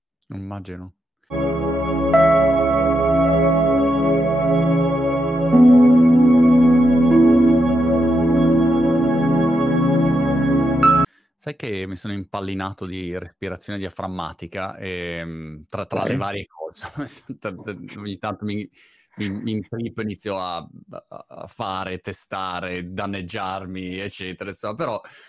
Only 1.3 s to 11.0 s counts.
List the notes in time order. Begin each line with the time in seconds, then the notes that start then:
Already playing: C#2 E3 C#4 G#4 C#5 C#6
2.14 E5
5.53 B3
5.92 C#2 G#5
7.11 E4
10.83 E6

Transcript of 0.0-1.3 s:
Immagino.